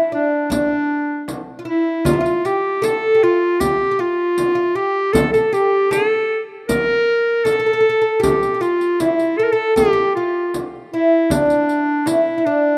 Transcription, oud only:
0, 0, Header, 1, 2, 480
1, 0, Start_track
1, 0, Tempo, 771208
1, 314, Time_signature, 4, 2, 24, 8
1, 7948, End_track
2, 0, Start_track
2, 0, Title_t, "Oud"
2, 0, Program_c, 0, 24
2, 0, Note_on_c, 0, 64, 63
2, 73, Note_off_c, 0, 64, 0
2, 75, Note_on_c, 0, 62, 59
2, 303, Note_off_c, 0, 62, 0
2, 311, Note_on_c, 0, 62, 77
2, 841, Note_off_c, 0, 62, 0
2, 989, Note_on_c, 0, 65, 56
2, 1025, Note_off_c, 0, 65, 0
2, 1028, Note_on_c, 0, 64, 70
2, 1273, Note_off_c, 0, 64, 0
2, 1275, Note_on_c, 0, 65, 73
2, 1321, Note_off_c, 0, 65, 0
2, 1328, Note_on_c, 0, 64, 56
2, 1368, Note_off_c, 0, 64, 0
2, 1372, Note_on_c, 0, 65, 70
2, 1524, Note_off_c, 0, 65, 0
2, 1527, Note_on_c, 0, 67, 73
2, 1746, Note_off_c, 0, 67, 0
2, 1755, Note_on_c, 0, 69, 84
2, 1955, Note_off_c, 0, 69, 0
2, 1958, Note_on_c, 0, 67, 57
2, 2000, Note_off_c, 0, 67, 0
2, 2013, Note_on_c, 0, 65, 79
2, 2239, Note_off_c, 0, 65, 0
2, 2242, Note_on_c, 0, 67, 74
2, 2428, Note_off_c, 0, 67, 0
2, 2436, Note_on_c, 0, 67, 58
2, 2480, Note_off_c, 0, 67, 0
2, 2483, Note_on_c, 0, 65, 75
2, 2825, Note_off_c, 0, 65, 0
2, 2832, Note_on_c, 0, 65, 68
2, 2956, Note_off_c, 0, 65, 0
2, 2959, Note_on_c, 0, 67, 71
2, 3193, Note_off_c, 0, 67, 0
2, 3195, Note_on_c, 0, 69, 88
2, 3315, Note_off_c, 0, 69, 0
2, 3323, Note_on_c, 0, 69, 80
2, 3437, Note_off_c, 0, 69, 0
2, 3439, Note_on_c, 0, 67, 76
2, 3676, Note_off_c, 0, 67, 0
2, 3678, Note_on_c, 0, 69, 81
2, 3970, Note_off_c, 0, 69, 0
2, 4163, Note_on_c, 0, 70, 92
2, 4634, Note_off_c, 0, 70, 0
2, 4637, Note_on_c, 0, 69, 83
2, 4674, Note_off_c, 0, 69, 0
2, 4682, Note_on_c, 0, 69, 62
2, 4720, Note_off_c, 0, 69, 0
2, 4727, Note_on_c, 0, 69, 69
2, 4762, Note_off_c, 0, 69, 0
2, 4770, Note_on_c, 0, 69, 56
2, 4805, Note_off_c, 0, 69, 0
2, 4813, Note_on_c, 0, 69, 73
2, 4850, Note_off_c, 0, 69, 0
2, 4857, Note_on_c, 0, 69, 58
2, 4906, Note_off_c, 0, 69, 0
2, 4913, Note_on_c, 0, 69, 68
2, 4966, Note_off_c, 0, 69, 0
2, 4988, Note_on_c, 0, 69, 71
2, 5099, Note_off_c, 0, 69, 0
2, 5102, Note_on_c, 0, 67, 79
2, 5309, Note_off_c, 0, 67, 0
2, 5317, Note_on_c, 0, 67, 51
2, 5355, Note_off_c, 0, 67, 0
2, 5358, Note_on_c, 0, 65, 72
2, 5603, Note_on_c, 0, 64, 76
2, 5606, Note_off_c, 0, 65, 0
2, 5847, Note_on_c, 0, 69, 75
2, 5848, Note_off_c, 0, 64, 0
2, 5921, Note_off_c, 0, 69, 0
2, 5929, Note_on_c, 0, 69, 74
2, 6072, Note_off_c, 0, 69, 0
2, 6075, Note_on_c, 0, 67, 81
2, 6122, Note_off_c, 0, 67, 0
2, 6130, Note_on_c, 0, 65, 66
2, 6170, Note_off_c, 0, 65, 0
2, 6180, Note_on_c, 0, 67, 74
2, 6326, Note_off_c, 0, 67, 0
2, 6329, Note_on_c, 0, 65, 69
2, 6613, Note_off_c, 0, 65, 0
2, 6806, Note_on_c, 0, 64, 70
2, 7039, Note_off_c, 0, 64, 0
2, 7041, Note_on_c, 0, 62, 67
2, 7491, Note_off_c, 0, 62, 0
2, 7513, Note_on_c, 0, 64, 74
2, 7697, Note_off_c, 0, 64, 0
2, 7704, Note_on_c, 0, 64, 53
2, 7749, Note_off_c, 0, 64, 0
2, 7758, Note_on_c, 0, 62, 70
2, 7948, Note_off_c, 0, 62, 0
2, 7948, End_track
0, 0, End_of_file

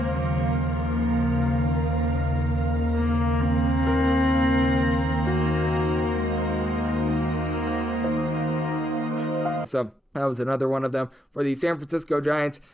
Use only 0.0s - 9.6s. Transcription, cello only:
0, 0, Header, 1, 2, 480
1, 0, Start_track
1, 0, Tempo, 924499
1, 329, Time_signature, 3, 2, 24, 8
1, 3684, Tempo, 941915
1, 4984, End_track
2, 0, Start_track
2, 0, Title_t, "Cello"
2, 0, Program_c, 0, 42
2, 0, Note_on_c, 0, 56, 81
2, 76, Note_on_c, 0, 54, 81
2, 84, Note_off_c, 0, 56, 0
2, 325, Note_on_c, 0, 53, 85
2, 333, Note_off_c, 0, 54, 0
2, 1052, Note_off_c, 0, 53, 0
2, 1531, Note_on_c, 0, 58, 93
2, 1771, Note_on_c, 0, 60, 125
2, 1778, Note_off_c, 0, 58, 0
2, 2728, Note_on_c, 0, 58, 92
2, 2736, Note_off_c, 0, 60, 0
2, 3199, Note_on_c, 0, 56, 94
2, 3207, Note_off_c, 0, 58, 0
2, 3682, Note_on_c, 0, 58, 84
2, 3689, Note_off_c, 0, 56, 0
2, 4403, Note_off_c, 0, 58, 0
2, 4984, End_track
0, 0, End_of_file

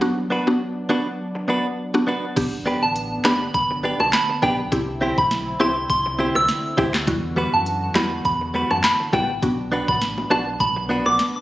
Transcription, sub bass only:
0, 0, Header, 1, 2, 480
1, 0, Start_track
1, 0, Tempo, 588235
1, 13, Time_signature, 4, 2, 24, 8
1, 9315, End_track
2, 0, Start_track
2, 0, Title_t, "Sub bass"
2, 0, Program_c, 0, 38
2, 1933, Note_on_c, 0, 31, 112
2, 2254, Note_off_c, 0, 31, 0
2, 2306, Note_on_c, 0, 33, 94
2, 2603, Note_off_c, 0, 33, 0
2, 2652, Note_on_c, 0, 31, 89
2, 2858, Note_off_c, 0, 31, 0
2, 2891, Note_on_c, 0, 31, 109
2, 3213, Note_off_c, 0, 31, 0
2, 3267, Note_on_c, 0, 35, 95
2, 3357, Note_off_c, 0, 35, 0
2, 3613, Note_on_c, 0, 35, 92
2, 3819, Note_off_c, 0, 35, 0
2, 3853, Note_on_c, 0, 36, 114
2, 4174, Note_off_c, 0, 36, 0
2, 4225, Note_on_c, 0, 35, 95
2, 4522, Note_off_c, 0, 35, 0
2, 4572, Note_on_c, 0, 36, 96
2, 4778, Note_off_c, 0, 36, 0
2, 4812, Note_on_c, 0, 36, 110
2, 5133, Note_off_c, 0, 36, 0
2, 5186, Note_on_c, 0, 36, 94
2, 5277, Note_off_c, 0, 36, 0
2, 5533, Note_on_c, 0, 38, 96
2, 5773, Note_on_c, 0, 40, 117
2, 5785, Note_off_c, 0, 38, 0
2, 6094, Note_off_c, 0, 40, 0
2, 6146, Note_on_c, 0, 42, 95
2, 6443, Note_off_c, 0, 42, 0
2, 6492, Note_on_c, 0, 40, 88
2, 6698, Note_off_c, 0, 40, 0
2, 6732, Note_on_c, 0, 40, 108
2, 7053, Note_off_c, 0, 40, 0
2, 7106, Note_on_c, 0, 42, 91
2, 7197, Note_off_c, 0, 42, 0
2, 7452, Note_on_c, 0, 33, 88
2, 7658, Note_off_c, 0, 33, 0
2, 7693, Note_on_c, 0, 35, 107
2, 8014, Note_off_c, 0, 35, 0
2, 8065, Note_on_c, 0, 33, 85
2, 8362, Note_off_c, 0, 33, 0
2, 8412, Note_on_c, 0, 35, 88
2, 8618, Note_off_c, 0, 35, 0
2, 8651, Note_on_c, 0, 35, 118
2, 8973, Note_off_c, 0, 35, 0
2, 9026, Note_on_c, 0, 35, 99
2, 9117, Note_off_c, 0, 35, 0
2, 9315, End_track
0, 0, End_of_file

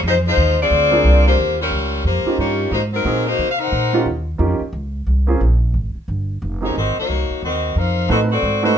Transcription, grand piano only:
0, 0, Header, 1, 2, 480
1, 0, Start_track
1, 0, Tempo, 335946
1, 47, Time_signature, 4, 2, 24, 8
1, 12536, End_track
2, 0, Start_track
2, 0, Title_t, "Grand piano"
2, 0, Program_c, 0, 0
2, 1298, Note_on_c, 0, 58, 69
2, 1303, Note_on_c, 0, 60, 61
2, 1311, Note_on_c, 0, 62, 64
2, 1311, Note_on_c, 0, 65, 61
2, 1316, Note_on_c, 0, 68, 74
2, 1925, Note_off_c, 0, 58, 0
2, 1927, Note_off_c, 0, 60, 0
2, 1931, Note_off_c, 0, 62, 0
2, 1931, Note_off_c, 0, 65, 0
2, 1934, Note_off_c, 0, 68, 0
2, 3229, Note_on_c, 0, 58, 53
2, 3230, Note_on_c, 0, 61, 50
2, 3240, Note_on_c, 0, 63, 48
2, 3245, Note_on_c, 0, 65, 52
2, 3247, Note_on_c, 0, 67, 55
2, 3850, Note_off_c, 0, 58, 0
2, 3851, Note_off_c, 0, 61, 0
2, 3856, Note_off_c, 0, 63, 0
2, 3858, Note_off_c, 0, 65, 0
2, 3859, Note_off_c, 0, 67, 0
2, 4350, Note_on_c, 0, 58, 59
2, 4358, Note_on_c, 0, 63, 49
2, 4359, Note_on_c, 0, 60, 52
2, 4367, Note_on_c, 0, 66, 48
2, 4381, Note_on_c, 0, 68, 66
2, 4626, Note_off_c, 0, 58, 0
2, 4630, Note_off_c, 0, 63, 0
2, 4631, Note_off_c, 0, 60, 0
2, 4635, Note_off_c, 0, 66, 0
2, 4642, Note_off_c, 0, 68, 0
2, 5611, Note_on_c, 0, 58, 63
2, 5618, Note_on_c, 0, 61, 60
2, 5625, Note_on_c, 0, 63, 56
2, 5627, Note_on_c, 0, 65, 61
2, 5636, Note_on_c, 0, 67, 66
2, 5780, Note_off_c, 0, 58, 0
2, 5783, Note_off_c, 0, 61, 0
2, 5787, Note_off_c, 0, 63, 0
2, 5788, Note_off_c, 0, 65, 0
2, 5793, Note_off_c, 0, 67, 0
2, 6262, Note_on_c, 0, 58, 66
2, 6266, Note_on_c, 0, 61, 57
2, 6270, Note_on_c, 0, 63, 56
2, 6280, Note_on_c, 0, 65, 56
2, 6282, Note_on_c, 0, 67, 68
2, 6543, Note_off_c, 0, 58, 0
2, 6544, Note_off_c, 0, 61, 0
2, 6547, Note_off_c, 0, 63, 0
2, 6552, Note_off_c, 0, 65, 0
2, 6553, Note_off_c, 0, 67, 0
2, 7529, Note_on_c, 0, 58, 66
2, 7533, Note_on_c, 0, 60, 54
2, 7539, Note_on_c, 0, 61, 56
2, 7546, Note_on_c, 0, 65, 53
2, 7551, Note_on_c, 0, 68, 69
2, 7699, Note_off_c, 0, 58, 0
2, 7701, Note_off_c, 0, 60, 0
2, 7704, Note_off_c, 0, 61, 0
2, 7708, Note_off_c, 0, 65, 0
2, 7710, Note_off_c, 0, 68, 0
2, 9448, Note_on_c, 0, 58, 56
2, 9454, Note_on_c, 0, 60, 50
2, 9460, Note_on_c, 0, 63, 50
2, 9470, Note_on_c, 0, 66, 49
2, 9472, Note_on_c, 0, 68, 59
2, 9619, Note_off_c, 0, 58, 0
2, 9622, Note_off_c, 0, 60, 0
2, 9625, Note_off_c, 0, 63, 0
2, 9630, Note_off_c, 0, 66, 0
2, 9631, Note_off_c, 0, 68, 0
2, 11552, Note_on_c, 0, 57, 56
2, 11556, Note_on_c, 0, 60, 54
2, 11561, Note_on_c, 0, 63, 53
2, 11568, Note_on_c, 0, 66, 53
2, 11573, Note_on_c, 0, 71, 63
2, 11828, Note_off_c, 0, 57, 0
2, 11830, Note_off_c, 0, 60, 0
2, 11832, Note_off_c, 0, 63, 0
2, 11836, Note_off_c, 0, 66, 0
2, 11838, Note_off_c, 0, 71, 0
2, 12325, Note_on_c, 0, 57, 73
2, 12329, Note_on_c, 0, 60, 66
2, 12331, Note_on_c, 0, 63, 63
2, 12335, Note_on_c, 0, 66, 66
2, 12349, Note_on_c, 0, 71, 73
2, 12497, Note_off_c, 0, 57, 0
2, 12499, Note_off_c, 0, 60, 0
2, 12500, Note_off_c, 0, 63, 0
2, 12502, Note_off_c, 0, 66, 0
2, 12509, Note_off_c, 0, 71, 0
2, 12536, End_track
0, 0, End_of_file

